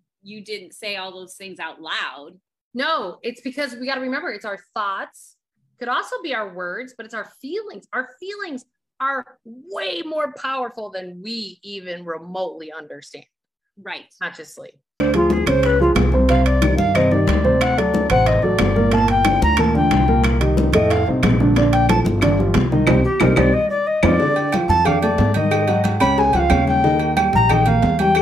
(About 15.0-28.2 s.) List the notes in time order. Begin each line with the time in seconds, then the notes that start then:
Already playing: D2 C5
15.14 F3 F4 G#4, high conga, high timbale
15.30 G#4, high bongo, high conga
15.46 C#2 C#3 C#4 C5 C#5, high bongo, high conga, high timbale, claves
15.63 B4, high bongo, high conga, high timbale
15.80 F3 F4 G#4, high bongo, high conga
15.95 C2, high bongo, low bongo, high conga, high timbale, low timbale, claves
16.12 C3 C4 C5, high bongo, high conga
16.29 C3 C4 C5 F5, high bongo, high timbale
16.45 D5, high conga, high timbale
16.62 D#3 D#4 G4, high bongo, high conga, high timbale, claves
16.77 G2 F5, high conga
16.94 C3 C4 C5 D#5, high bongo, high conga, low conga, high timbale, claves
17.11 D#3 D#4 G4 D5, high conga, low conga
17.27 D2, high bongo, low bongo, high conga, high timbale
17.44 C3 C4 C5, high conga
17.61 F#5, high bongo, high conga, high timbale, claves
17.77 F#3 F#4 A4 D5, high conga, high timbale
17.94 high bongo, high conga
18.10 A1 C3 C4 C5 F#5, high bongo, high conga, high timbale, claves
18.26 D#5, high bongo, high conga, high timbale
18.42 A1 F#3 F#4 A4 D5, high bongo, high conga
18.59 G1, high bongo, low bongo, high conga, high timbale, low timbale, claves
18.76 A#2 A#3 A#4, high bongo, high conga
18.91 A#2 A#3 A#4 A5, high bongo, high conga, high timbale
19.08 G5, high conga, high timbale
19.25 D3 D4 F4, high bongo, high conga, high timbale, claves
19.42 D2 A#5, high conga
19.57 A#2 A#3 A#4 A5, high bongo, high conga, low conga, high timbale, claves
19.74 D3 D4 F4 G5, high conga, low conga
19.91 C2, high bongo, low bongo, high conga, high timbale
20.08 A#2 A#3 A#4, high conga
20.24 high bongo, high conga, high timbale, claves
20.40 D#3 D#4 G4, high conga, high timbale
20.57 high bongo, high conga
20.72 F2 A2 A3 A4 D#5, high bongo, high conga, high timbale, claves
20.90 F5, high bongo, high conga, high timbale
21.06 C2 C3 C4 D#4, high bongo, high conga
21.23 A#1, high bongo, low bongo, high conga, high timbale, low timbale, claves
21.40 D3 D4 D5, high bongo, high conga
21.56 D3 D4 D5, high bongo, high conga, high timbale
21.72 G5, high conga, high timbale
21.89 F3 F4 A4 A5, high bongo, high conga, high timbale, claves
22.05 G1, high conga
22.21 D3 D4 D5, high bongo, high conga, low conga, high timbale, claves
22.39 F3 F4 G4, high conga, low conga
22.54 C2, high bongo, low bongo, high conga, high timbale, low timbale
22.72 D#3 D#4 D#5, high conga
22.87 C2 C4 D#4 G4, low bongo, high conga, high timbale, claves
23.04 G4
23.20 C2 C4 D#4 G4 A#4, low bongo, high conga, high timbale, claves
23.36 C2 C4 D#4 G4 D5, low bongo, high conga, high timbale, claves
23.53 D#5
23.70 D5
23.87 D#5
24.03 F2 C4 D#4 F4 D5, low bongo, high conga, high timbale, claves
24.20 D3 D4 D5, cowbell, high conga
24.36 high conga, low agogo
24.52 F3 F4 F5, cowbell, high conga, low agogo, claves
24.68 F2 A5, high conga
24.85 D4 D5 F5 D6, cowbell, high conga, low conga, low agogo, claves
25.01 A3 A4 D5 A5, high conga, low agogo
25.18 G#2, cowbell, high conga, low timbale
25.34 D#3 D#4 D#5, high conga, low agogo
25.51 cowbell, high conga, low agogo, claves
25.68 F#3 F#4 F#5, cowbell, low agogo
25.84 cowbell, high conga, low agogo
26.00 C#2 C#3 C#4 C#5 B5, cowbell, high conga, low agogo, claves
26.18 G#5, cowbell, high conga
26.33 C#2 F3 F4 F5 F#5, cowbell, high conga, low agogo
26.39 F5
26.50 D#2 C#3 C#4 C#5, cowbell, high conga, low timbale, low agogo, claves
26.67 G5, cowbell, high conga
26.84 D#3 D#4 D#5, cowbell, high conga
26.99 high conga, low agogo
27.17 G3 G4 G5, cowbell, high conga, low agogo, claves
27.33 A#1 A#5, high conga
27.49 D#4 D#5 G5 D#6, cowbell, high conga, low conga, low agogo, claves
27.66 A#3 A#4 F5 A#5, high conga, low conga, low agogo
27.82 E2, cowbell, high conga, low timbale
27.99 G3 G4 G5, high conga, low agogo
28.15 cowbell, high conga, low agogo, claves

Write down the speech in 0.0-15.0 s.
you didn't say all those things out loud no it's because we got to remember it's our thoughts could also be our words but it's our feelings our feelings are way more powerful than we even remotely understand right consciously